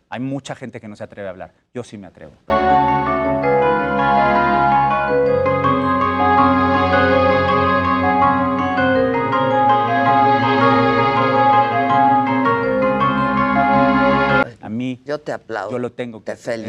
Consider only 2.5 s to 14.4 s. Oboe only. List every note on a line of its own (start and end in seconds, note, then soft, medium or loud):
2.51 2.64 F#4 medium
2.69 2.82 F#4 medium
2.87 3.00 F#4 medium
3.05 3.18 F#4 soft
3.42 3.55 F4 soft
3.61 3.74 F4 medium
3.79 3.92 F4 medium
3.98 4.11 F4 medium
4.16 4.29 F4 medium
4.35 4.48 F4 medium
4.53 4.66 F4 medium
4.72 4.85 F4 medium
4.90 5.03 F4 soft
5.27 5.40 G#4 soft
5.46 5.58 G#4 medium
5.64 5.77 G#4 medium
5.83 5.95 G#4 medium
6.00 6.13 G#4 medium
6.19 6.32 G#4 medium
6.37 6.50 G#4 medium
6.55 6.69 G#4 medium
6.74 6.87 G#4 loud
6.92 7.05 G#4 medium
7.11 7.24 G#4 medium
7.30 7.43 G#4 medium
7.49 7.61 G#4 medium
7.66 7.79 G#4 medium
7.85 7.98 G#4 medium
8.03 8.16 G#4 medium
8.22 8.35 G#4 medium
8.39 8.52 G#4 medium
8.59 8.72 G#4 soft
8.96 9.08 G#4 soft
9.14 9.27 G#4 medium
9.33 9.45 G#4 medium
9.51 9.64 G#4 medium
9.69 9.82 G#4 medium
9.88 10.01 G#4 medium
10.08 10.20 G#4 medium
10.25 10.37 G#4 medium
10.43 10.56 G#4 medium
10.62 10.74 G#4 medium
10.81 10.93 G#4 medium
10.98 11.11 G#4 medium
11.18 11.30 G#4 medium
11.36 11.48 G#4 medium
11.53 11.66 G#4 medium
11.71 11.84 G#4 medium
11.90 12.03 G#4 medium
12.08 12.21 G#4 medium
12.26 12.39 G#4 soft
12.64 12.76 F4 soft
12.82 12.95 F4 medium
13.00 13.13 F4 medium
13.18 13.31 F4 medium
13.38 13.50 F4 medium
13.55 13.68 F4 medium
13.74 13.87 F4 medium
13.92 14.05 F4 medium
14.11 14.24 F4 medium
14.30 14.42 F4 loud